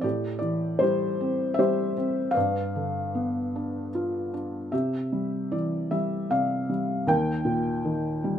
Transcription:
felt piano
0.01 A2 G4 D5
0.39 E3 D5
0.79 G3 G4 C5
0.83 E4
1.21 C4
1.54 E5
1.59 G3 G4 C5
1.98 C4
2.31 B4 D5 F5
2.37 G2
2.76 D3
3.15 B3
3.56 D4
3.95 F4
4.34 D4
4.72 C3 G4 E5
5.12 G3
5.52 E3 D5
5.91 G3 E5
6.30 C3 D5 F5
6.69 G3
7.07 D#2 A#4 G5
7.45 A#2
7.85 D#3
8.24 G3

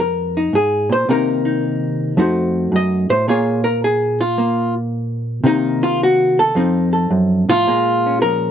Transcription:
hollow-body jazz guitar
Already playing: F2 G#3 C4
0.00 A#4
0.37 D#4
0.53 G#2 G#4
0.90 A#2 C5
1.09 C3 D#3 A#3 D#4 A#4
1.45 D#4
2.17 F2 A3 D#4 F#4 C5
2.72 F#2 D#5
3.10 A2 C5
3.28 A#2 A#3 F4 G#4 C#5
3.64 A#4
3.84 G#4
4.21 F4
4.38 A#3
5.44 C3 D#3 A#3 D#4
5.83 F4
6.03 F#4
6.39 A4
6.55 F2 F3 C4 D#4
6.93 A4
7.11 F#2
7.49 A2 F4
7.67 A#2 G#3
8.06 C#4
8.22 F3 A#4

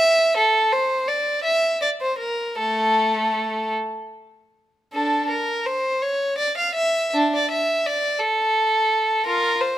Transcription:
violin
Already playing: E5
0.37 A4
0.73 C5
1.08 D5
1.44 E5
1.82 D5
2.01 C5
2.19 A#4
2.59 A3 A4
4.94 D4 A4
5.30 A#4
5.66 C5
6.02 C#5
6.38 D5
6.58 F5
6.75 E5
7.14 D4
7.34 D5
7.51 E5
7.86 D5
8.20 A4
9.26 F4 A#4
9.61 C5

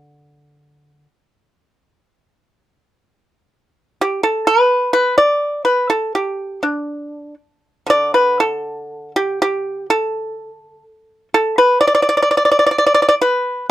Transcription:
pipa
Already playing: D3
4.01 G4
4.23 A4
4.47 B4
4.93 B4
5.18 D5
5.65 B4
5.90 A4
6.15 G4
6.63 D4
7.86 D3 D5
8.14 B4
8.40 A4
9.16 G4
9.42 G4
9.90 A4
11.34 A4
11.58 B4
11.81 D5
11.87 D5
11.95 D5
12.02 D5
12.09 D5
12.17 D5
12.22 D5
12.31 D5
12.37 D5
12.45 D5
12.52 D5
12.59 D5
12.66 D5
12.71 D5
12.78 D5
12.86 D5
12.94 D5
13.02 D5
13.09 D5
13.21 B4

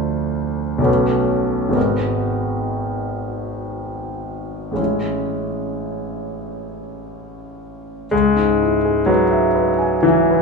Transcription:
grand piano
Already playing: D2 A3 D4 F4 C5
0.78 B1 A3 C#4
0.84 F#4 B4
1.69 G#1 G#3 B3
1.73 F#4 A#4
4.71 A1 G#3 C#4
4.76 E4 C#5
8.11 C#2 G#3
8.36 G#2
8.62 E4
8.85 G#4
9.06 F#3 B4
9.31 E5
9.55 B4
9.79 G#5
10.03 E3 E5
10.30 B4

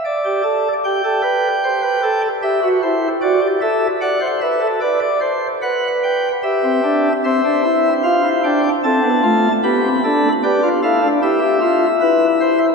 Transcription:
pipe organ
0.05 D5
0.25 G4
0.43 A4
0.84 G4 G5
1.04 A4
1.22 B4
1.64 C5
1.82 B4
2.03 A4
2.42 G4 E5
2.63 F#4
2.83 E4 C5
3.22 F#4 D5
3.42 G4
3.61 A4 E5
4.01 D5 F#5
4.21 C5
4.41 B4 E5
4.61 A4
4.81 B4 D5
5.01 D5
5.21 C5
5.62 B4 F#5
6.03 G5
6.43 G4 E5
6.63 C4
6.83 D4
7.24 C4 C5 E5
7.44 D4
7.64 E4
8.03 F4 F5
8.24 E4
8.44 D4 G5
8.84 C4 A4 A5
9.03 B3
9.23 A3 F4
9.63 B3 G4 B5
9.84 C4
10.04 D4 A4
10.43 G4 B4 D5
10.63 F4
10.82 E4 A4 F5
11.03 D4
11.22 E4 G4 E5
11.42 G4
11.61 F4
12.01 E4 B4
12.40 C5

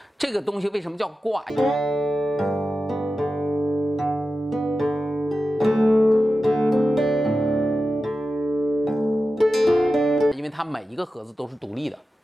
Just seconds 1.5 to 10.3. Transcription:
steel-string acoustic guitar
Already playing: D2 F#3
1.56 D3 D4
2.39 G2
2.89 B3
3.18 D3
3.99 D3
4.52 B3
4.79 D3
5.31 G4
5.60 D2 D3 F#3
5.64 A3
6.11 C4
6.43 D3 A3
6.72 C4
6.97 D4
7.25 A2
8.04 D3
8.87 D2
9.37 A3 A4
9.53 C4
9.67 D3 F4
9.94 D4
10.20 A4

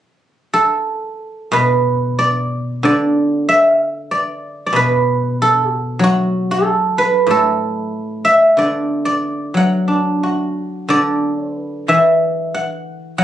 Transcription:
guzheng
0.54 A4
1.52 B2 B4
2.19 D5
2.83 D3 D5
3.49 E5
4.11 D5
4.66 D5
4.73 B2 B4
5.42 A4
5.71 F#4
5.99 F#3
6.04 F#4
6.51 A4
6.98 B4
7.27 A2
7.31 A4
8.25 E5
8.57 D3 D5
9.05 D5
9.54 F#3 F#5
9.88 D4
10.23 F#4
10.89 D3 D5
11.54 B4
11.88 E3 E5
12.54 F#5
13.18 F#3 F#5

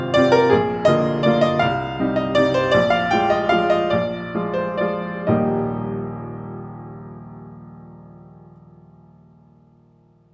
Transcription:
upright piano
Already playing: G#1 C3 C4 F4 F5
0.14 C3 C4 F4 D5
0.32 A#4
0.50 A#1 G#4
0.85 D3 A#3 F4 D#5
1.23 D3 A#3 F4 D5
1.41 D#5
1.59 C2 F5
2.00 C3 G3 D#4
2.16 D#5
2.35 C3 G3 D#4 D5
2.54 C5
2.71 A#1 D5
2.90 F5
3.11 F3 G#3 F4 G5
3.30 D#5
3.49 F3 G#3 F4 F5
3.70 D#5
3.90 A#1 D5
4.35 F3 G#3 F4
4.54 C5
4.78 F3 G#3 F4 D5
5.27 D#1 A#1 G3 A#3 D#4 G4 D#5

